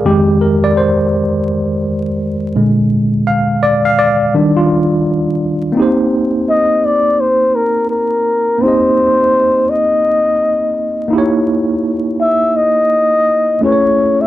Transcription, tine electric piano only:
X:1
M:4/4
L:1/16
Q:"Swing 16ths" 1/4=84
K:Eb
V:1 name="Tine electric piano"
G2 B d c4 z8 | z2 f2 d f d3 F6 z | [B,CEGc]16 | [B,CEGe]12- [B,CEGe]2 [B,E_FG_d]2- |
[B,E_FG_d]12 [=A,^C=E^G=B^c]4 |]
V:2 name="Tine electric piano" clef=bass
[F,,E,A,]6 z8 [B,,D,A,]2 | z8 [E,G,D]8 | z16 | z16 |
z16 |]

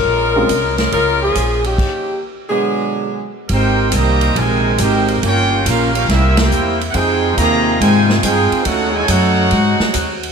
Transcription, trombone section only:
X:1
M:4/4
L:1/8
Q:"Swing" 1/4=140
K:Ab
V:1 name="Trombone section"
z8 | z3 [_C,=D,A,]4 z | [CEG]2 [E,G,B,]2 [C,E,A,]2 [CEG]2 | [B,DG]2 [B,DF] [B,DF] [G,B,=E] [B,EG]2 z |
[CEA]2 [C,E,B,]2 [C,E,A,]2 [CEA]2 | [=A,D_G] _A, [=A,DG]4- [A,DG] z |]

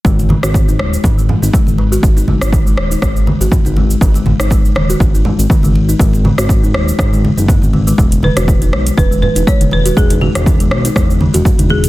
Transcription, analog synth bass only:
X:1
M:4/4
L:1/16
Q:"Swing 16ths" 1/4=121
K:G#m
V:1 name="Analog synth bass" clef=bass
G,,,3 G,,,3 D,,, z G,,,3 G,,, z G,,,3 | G,,,3 G,,,3 D,,, z G,,,3 G,,, z G,,,3 | G,,,3 G,,,3 D,,, z G,,,3 G,,, z G,,,3 | G,,,3 G,,,3 D,,, z G,,,3 F,,,2 G,,,3 |
E,,,3 E,,,3 B,,, z E,,,3 E,,, z E,,,3 | E,,,3 E,,,3 B,,, z E,,,3 E,,, z E,,,3 |]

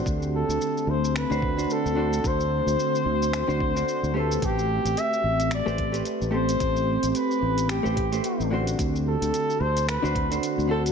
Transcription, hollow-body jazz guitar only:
X:1
M:4/4
L:1/16
Q:"Swing 16ths" 1/4=110
K:Ador
V:1 name="Hollow-body jazz guitar"
[D,DFc]8- [D,DFc] [D,DFc]2 [D,DFc]3 [D,DFc]2- | [D,DFc]8- [D,DFc] [D,DFc]2 [D,DFc]3 [A,GBc]2- | [A,GBc]8- [A,GBc] [A,GBc]2 [A,GBc]3 [A,CGA]2- | [A,CGA]8- [A,CGA] [A,GBc]2 [A,GBc]3 [D,DFc]2- |
[D,DFc]8- [D,DFc] [D,DFc]2 [D,DFc]3 [D,DFc]2 |]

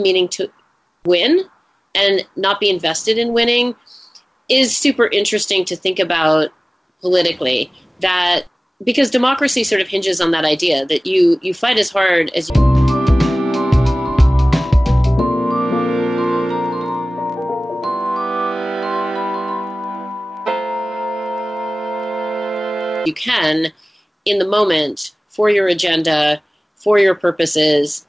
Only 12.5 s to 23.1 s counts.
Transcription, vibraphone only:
X:1
M:4/4
L:1/16
Q:"Swing 16ths" 1/4=91
K:Gm
V:1 name="Vibraphone"
c'2 d'2 z2 c' z =b c' b6 | c'2 d'2 z2 c' z b c' b6 | c'2 d'2 z2 c' z =b c' b6 | b12 z4 |]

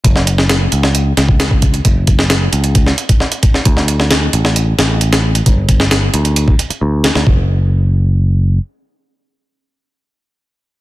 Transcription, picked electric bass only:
X:1
M:4/4
L:1/16
Q:1/4=133
K:F#phr
V:1 name="Picked electric bass" clef=bass
F,,,4- F,,, z C,,3 z C,,4- C,, z | F,,,4- F,,, z C,,3 z6 z | D,,4- D,, z A,,,3 z A,,,4- A,,, z | G,,,4- G,,, z D,,3 z3 D,,2 z D,, |
F,,,12 z4 | z16 |]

